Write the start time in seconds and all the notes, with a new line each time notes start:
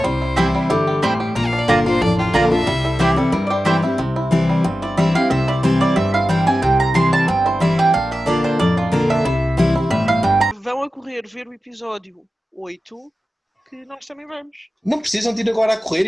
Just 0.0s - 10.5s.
0.04 C2 C3 G3 C5
0.22 E4
0.36 E3 G3 C4 E4 G4 C5 G5
0.55 G3
0.70 G1 D3 E4 G4
0.87 G4
1.02 A2 G3 C4 E4 C5 G5
1.20 G4
1.35 A#1 A#2 A#3 A#5
1.47 F5
1.53 D4
1.59 D5
1.68 G1 D3 A#3 D4 F4 G4 A#4 D5 A#5
1.86 A#3 D4 F4 C5
2.01 A1 F2 D4 D5
2.18 F4 G4
2.33 A#1 D3 A#3 D4 F4 A#4 D5 A#5
2.51 D4 F4 E5
2.67 C2 C3 G3
2.85 E4 A4
2.99 E3 G3 C4 E4 G4 C5 G5
3.16 G3 C4 E4 A4
3.32 G2 E4 A#4
3.47 G4 C5 D5
3.65 E3 G3 C4 E4 G4 C5 G5
3.82 C4 E4
3.98 C2 C3 C4
4.16 E4
4.31 E3 G3 C4 E4
4.49 G3
4.64 G1 G2 C4
4.82 E4 D5
4.97 E3 G3 C4 E4 E5
5.15 C4 E4 G4 F5
5.30 C2 C3 C4 E5
5.48 E4 D5
5.63 E3 G3 C4 E4 C5
5.81 G3 D5
5.96 G1 G2 C4 E5
6.14 E4 F5
6.29 E3 G3 C4 E4 G5
6.46 C4 E4 G4 G#5
6.62 C2 C3 C4 G5
6.80 A#5
6.94 E3 G3 C4 E4 C6
7.13 G3 A5
7.28 G1 G2 C4 G5
7.46 E4 C5
7.60 E3 G3 C4 E4 E5
7.79 G4 G5
7.94 A#1 A#2 D4 F5
8.11 A#3 E5
8.26 D3 A#3 D4 F4 D5
8.44 D4 C5
8.59 A1 F2 A#3 D5
8.77 D4 F4
8.92 A#1 D3 A#3 D4 F4 A#4
9.10 D4 E5
9.25 C2 C3 E4
9.57 E3 G3 C4 E4
9.75 C4 E4
9.90 G1 A2 G3 E5
10.08 E4 F5
10.23 G2 G3 G5
10.40 C4 A#5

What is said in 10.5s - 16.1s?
vão a correr ver o episódio 8, que nós também vamos. Não precisam de ir agora a correr,